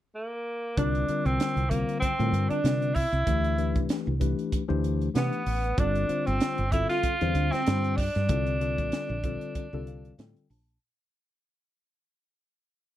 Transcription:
0.15 A#3
0.77 C2 D3 G3 C4 D4 F4 A#4, kick, closed hi-hat
0.95 closed hi-hat
1.08 D3 G3 C4 F4 A#4, muted fretless electric bass stroke, closed hi-hat
1.25 C2 C4, closed hi-hat
1.40 snare, closed hi-hat
1.56 C2, closed hi-hat
1.70 D3 G3 A#3 C4 F4 C5, kick, closed hi-hat
1.89 closed hi-hat
2.00 C4, muted fretless electric bass stroke, kick, closed hi-hat
2.19 A2 D3 G3 C4 F4 A#4, closed hi-hat
2.32 G2, closed hi-hat
2.49 D4, muted fretless electric bass stroke, closed hi-hat
2.64 C3 D3 G3 C4 F4 A#4, snare, closed hi-hat
2.82 closed hi-hat
2.95 E4, kick, open hi-hat
3.12 C2, closed hi-hat
3.26 D2 E3 A3 D4 G4 B4, kick, closed hi-hat
3.44 closed hi-hat
3.58 E3 A3 D4 G4 B4, closed hi-hat
3.75 C2, kick, closed hi-hat
3.89 snare, closed hi-hat
4.07 C2
4.20 E3 A3 D4 G4 B4, kick, closed hi-hat
4.39 closed hi-hat
4.52 kick, closed hi-hat
4.68 D2 E3 A3 D4 G4 C5
4.84 closed hi-hat
5.01 closed hi-hat
5.14 C3 E3 A3 B3 D4 G4 B4, snare, closed hi-hat
5.33 closed hi-hat
5.46 A1, open hi-hat
5.64 closed hi-hat
5.77 G1 D3 G3 C4 D4 F4 A4, kick, closed hi-hat
5.95 closed hi-hat
6.09 D3 G3 C4 F4 C5, closed hi-hat
6.27 G1 C4, closed hi-hat
6.40 snare, closed hi-hat
6.58 G1, closed hi-hat
6.72 D3 G3 C4 E4 F4 A4, kick, closed hi-hat
6.89 F4, snare, closed hi-hat
7.03 muted fretless electric bass stroke, kick, closed hi-hat
7.21 E2 D3 G3 C4 F4 C5, closed hi-hat
7.35 D2, closed hi-hat
7.52 C4, snare, closed hi-hat
7.67 G2 D3 G3 C4 F4 C5, snare, closed hi-hat
7.84 closed hi-hat
7.97 D4 F4 G4, kick, open hi-hat
8.15 G2, snare, closed hi-hat
8.29 C2 D3 G3 C4 F4 A4, kick, closed hi-hat
8.47 closed hi-hat
8.60 D3 G3 C4 F4 A4, closed hi-hat
8.78 A#1, kick, closed hi-hat
8.92 snare, closed hi-hat
9.09 A#1
9.23 D3 G3 C4 F4 A4 C5, kick, closed hi-hat
9.41 closed hi-hat
9.55 D5, kick, closed hi-hat
9.73 C2 D3 G3 C4 F4 A4
9.87 F5, closed hi-hat
10.05 closed hi-hat
10.18 A2 D3 G3 C4 F4 A4 G5, snare, closed hi-hat
10.37 closed hi-hat
10.50 A#1 F4 C5 A5, open hi-hat
10.69 closed hi-hat

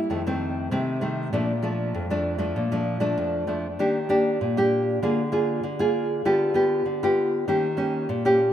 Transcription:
0.10 F2 D#3 A3 C4
0.27 D#3 A3 C4
0.71 C3 D#3 A3 C4
1.01 D#3 A3 C4
1.33 A#2 F3 A3 D4
1.62 F3 A3 D4
1.94 F2
2.10 F3 A3 D4
2.38 F3 A3 D4
2.56 A#2
2.72 F3 A3 D4
3.00 F3 A3 D4
3.17 F2
3.47 F3 A3 D4
3.79 D#3 A#3 D4 G4
4.09 A#3 D4 G4
4.41 A#2
4.57 A#3 D4 G4
5.02 D3 A#3 F4 G#4
5.32 A#3 F4 G#4
5.63 D3
5.79 A#3 F4 G#4
6.25 D3 B3 F4 G4
6.54 B3 F4 G4
6.86 D3
7.03 B3 F4 G4
7.48 D#3 A#3 C#4 G4
7.77 A#3 C#4 G4
8.09 A#2
8.25 A#3 C#4 G4

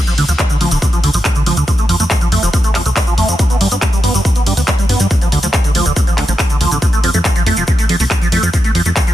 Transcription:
0.07 F3, closed hi-hat, shaker
0.18 D2 D3, open hi-hat
0.28 D2 F3, closed hi-hat, shaker
0.39 D3, kick, clap, closed hi-hat, shaker
0.50 D3, closed hi-hat, shaker
0.61 D2 F3, open hi-hat
0.71 D1 D3, closed hi-hat, shaker
0.82 D3, kick, closed hi-hat, shaker
0.93 F3, closed hi-hat, shaker
1.04 D2 D3, open hi-hat
1.14 A1 F3, open hi-hat, shaker
1.25 D3, kick, clap, closed hi-hat, shaker
1.35 D3, closed hi-hat, shaker
1.46 D2 F3, open hi-hat
1.57 D2 D3, closed hi-hat, shaker
1.68 F3, kick, closed hi-hat, shaker
1.78 A3, closed hi-hat, shaker
1.89 F2 F3, open hi-hat
2.00 F2 A3, closed hi-hat, shaker
2.10 F3, kick, clap, closed hi-hat, shaker
2.21 F3, closed hi-hat, shaker
2.32 F2 A3, open hi-hat
2.43 F1 F3, closed hi-hat, shaker
2.53 F3, kick, closed hi-hat, shaker
2.64 A3, closed hi-hat, shaker
2.75 F2 F3, clap, open hi-hat
2.86 C2 A3, closed hi-hat, shaker
2.96 F3, kick, clap, open hi-hat, shaker
3.07 F3, closed hi-hat, shaker
3.18 F2 A3, open hi-hat
3.28 F2 F3, closed hi-hat, shaker
3.39 G3, kick, closed hi-hat, shaker
3.50 B3, closed hi-hat, shaker
3.61 G2 G3, open hi-hat
3.71 G2 B3, closed hi-hat, shaker
3.82 G3, kick, clap, closed hi-hat, shaker
3.93 G3, closed hi-hat, shaker
4.04 G2 B3, open hi-hat
4.14 G1 G3, closed hi-hat, shaker
4.25 G3, kick, closed hi-hat, shaker
4.35 B3, closed hi-hat, shaker
4.46 G2 G3, open hi-hat
4.57 D2 B3, open hi-hat, shaker
4.67 G3, kick, clap, closed hi-hat, shaker
4.79 G3, closed hi-hat, shaker
4.89 G2 B3, open hi-hat
5.00 G2 G3, closed hi-hat, shaker
5.10 D3, kick, closed hi-hat, shaker
5.21 F3, closed hi-hat, shaker
5.32 D2 D3, open hi-hat
5.43 D2 F3, closed hi-hat, shaker
5.53 D3, kick, clap, closed hi-hat, shaker
5.64 D3, closed hi-hat, shaker
5.75 D2 F3, open hi-hat
5.86 D1 D3, closed hi-hat, shaker
5.96 D3, kick, closed hi-hat, shaker
6.07 F3, closed hi-hat, shaker
6.18 D2 D3, clap, open hi-hat
6.28 A1 F3, closed hi-hat, shaker
6.39 D3, kick, clap, open hi-hat, shaker
6.50 D3, closed hi-hat, shaker
6.61 D2 F3, open hi-hat
6.71 A1 D3, closed hi-hat, shaker
6.82 F3, kick, closed hi-hat, shaker
6.93 A3, closed hi-hat, shaker
7.04 F2 F3, open hi-hat
7.14 F2 A3, closed hi-hat, shaker
7.25 F3, kick, clap, closed hi-hat, shaker
7.36 F3, closed hi-hat, shaker
7.46 F2 A3, open hi-hat
7.57 F1 F3, closed hi-hat, shaker
7.67 F3, kick, closed hi-hat, shaker
7.79 A3, closed hi-hat, shaker
7.89 F2 F3, open hi-hat
8.00 C2 A3, open hi-hat, shaker
8.11 F3, kick, clap, closed hi-hat, shaker
8.21 F3, closed hi-hat, shaker
8.32 F2 A3, open hi-hat
8.43 F2 F3, closed hi-hat, shaker
8.53 F3, kick, closed hi-hat, shaker
8.64 A3, closed hi-hat, shaker
8.75 F2 F3, open hi-hat
8.85 F2 A3, closed hi-hat, shaker
8.96 F3, kick, clap, closed hi-hat, shaker
9.07 F3, closed hi-hat, shaker

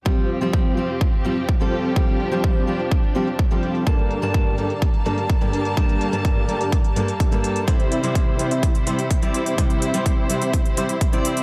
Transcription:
0.05 F2 F3 G3 C4 F4 G4 C5 F5, kick
0.18 closed hi-hat
0.30 closed hi-hat
0.41 F3 G3 C4 F4 G4 C5 F5, closed hi-hat
0.53 kick
0.77 F3 G3 C4 G4, closed hi-hat
0.89 C4 F4 G4 C5 F5, closed hi-hat
1.01 kick, closed hi-hat
1.13 closed hi-hat
1.24 F3 G3 C4 F4 G4 C5 F5, closed hi-hat
1.37 closed hi-hat
1.49 kick, closed hi-hat
1.60 F3 G3 C4 F4 G4 A4 C5 F5, closed hi-hat
1.72 closed hi-hat
1.84 closed hi-hat
1.96 F3 G3 C4 D4 G4, kick
2.08 closed hi-hat
2.20 closed hi-hat
2.32 F3 G3 C4 F4 G4 C5 F5, closed hi-hat
2.44 kick
2.67 F3 G3 C4 G4, closed hi-hat
2.80 C4 F4 G4 C5 F5, closed hi-hat
2.91 kick, closed hi-hat
3.03 closed hi-hat
3.15 F3 G3 C4 F4 G4 C5 F5, closed hi-hat
3.27 closed hi-hat
3.39 kick, closed hi-hat
3.51 F3 G3 C4 F4 G4 A4 C5 F5, closed hi-hat
3.63 closed hi-hat
3.75 closed hi-hat
3.86 G2 G3 A#3 D4 G4 A4 A#4 D5 A5, kick, closed hi-hat
3.99 closed hi-hat
4.11 closed hi-hat
4.22 G2 G3 A#3 D4 G4 A4 A#4 D5 A5, closed hi-hat
4.34 kick, closed hi-hat
4.58 G2 G3 A#3 D4 A4, closed hi-hat
4.70 D4 G4 A4 A#4 D5, closed hi-hat
4.82 kick, closed hi-hat
4.94 closed hi-hat
5.05 G2 G3 A#3 D4 G4 A4 A#4 D5, closed hi-hat
5.18 closed hi-hat
5.30 kick, closed hi-hat
5.41 G2 G3 A#3 D4 G4 A4 A#4 D5, closed hi-hat
5.53 closed hi-hat
5.65 closed hi-hat
5.76 G2 G3 A#3 D4 G4 A4 A#4 A5, kick, closed hi-hat
5.89 closed hi-hat
6.01 closed hi-hat
6.12 G2 G3 A#3 D4 G4 A4 A#4 D5 A5, closed hi-hat
6.25 kick, closed hi-hat
6.48 G2 G3 A#3 D4 A4, closed hi-hat
6.60 D4 G4 A4 A#4 D5, closed hi-hat
6.72 kick, closed hi-hat
6.84 closed hi-hat
6.96 G2 G3 A#3 D4 A4, closed hi-hat
7.08 closed hi-hat
7.20 D4 G4 A4 A#4 E5, kick, closed hi-hat
7.31 G2 G3 A#3 D4 A4, closed hi-hat
7.44 closed hi-hat
7.56 closed hi-hat
7.67 C3 G3 C4 E4 G4 C5 E5, kick, closed hi-hat
7.80 closed hi-hat
7.92 closed hi-hat
8.03 C3 G3 C4 E4 G4 C5 E5, closed hi-hat
8.15 kick, closed hi-hat
8.39 C3 G3 C4 E4 C5, closed hi-hat
8.51 C4 E4 G4 C5 E5, closed hi-hat
8.63 kick, closed hi-hat
8.75 closed hi-hat
8.86 C3 G3 C4 E4 G4 C5 E5, closed hi-hat
8.99 closed hi-hat
9.11 kick, closed hi-hat
9.22 C3 G3 C4 E4 G4 C5 D5 E5, closed hi-hat
9.34 closed hi-hat
9.46 closed hi-hat
9.58 C3 G3 C4 E4 G4 C5 E5, kick, closed hi-hat
9.70 closed hi-hat
9.82 closed hi-hat
9.93 C3 G3 C4 E4 G4 C5 E5, closed hi-hat
10.06 kick, closed hi-hat
10.29 C3 G3 C4 E4 C5, closed hi-hat
10.42 C4 E4 G4 C5 E5, closed hi-hat
10.53 kick, closed hi-hat
10.66 closed hi-hat
10.77 C3 G3 C4 E4 G4 C5 E5, closed hi-hat
10.89 closed hi-hat
11.01 kick, closed hi-hat
11.12 C3 G3 C4 E4 G4 C5 D5 E5, closed hi-hat
11.25 closed hi-hat
11.37 closed hi-hat

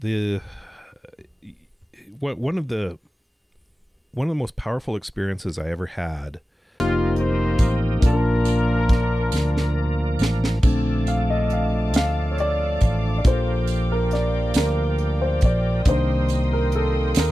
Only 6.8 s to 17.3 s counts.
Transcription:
Already playing: F1 F3 A#3 C4 D#4 F4 G4
7.16 C5, closed hi-hat
7.59 A1, kick, closed hi-hat, tambourine
8.00 A#1 A#2 F3 A#3 C#4 D4 A#4, kick, closed hi-hat, tambourine
8.04 D4 F4 A#4 A5
8.09 D4
8.45 closed hi-hat, tambourine
8.89 kick, snare, closed hi-hat
9.32 D2, snare, tambourine
9.57 snare
10.19 A1, snare, tambourine
10.44 snare
10.63 A#1 D3 F3 A3 C4 D4 A4 F5 A5 D6, kick, crash, tambourine
11.07 F5, closed hi-hat, tambourine
11.30 D#5
11.50 F5, closed hi-hat
11.94 D2 F5, snare, closed hi-hat, tambourine
12.31 C#5
12.38 D5, closed hi-hat
12.81 A1, kick, closed hi-hat, tambourine
13.18 D5
13.24 A#1 F3 A#3 D4 G4 A4 C5 G5, kick, closed hi-hat, tambourine
13.68 closed hi-hat, tambourine
13.92 A#4
14.11 D5, snare, closed hi-hat
14.54 D2 A#4, snare, closed hi-hat, tambourine
14.98 closed hi-hat
15.22 C5
15.41 A#1, kick, closed hi-hat, tambourine
15.45 D5
15.85 C2 D#3 A#3 C4 D4 G4 C5 C6 D#6, kick, closed hi-hat, tambourine
16.29 closed hi-hat, tambourine
16.53 A#4
16.72 A4, closed hi-hat
17.15 D#2, snare, closed hi-hat, tambourine
17.19 A#4

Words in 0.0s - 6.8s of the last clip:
The what one of the one of the most powerful experiences I ever had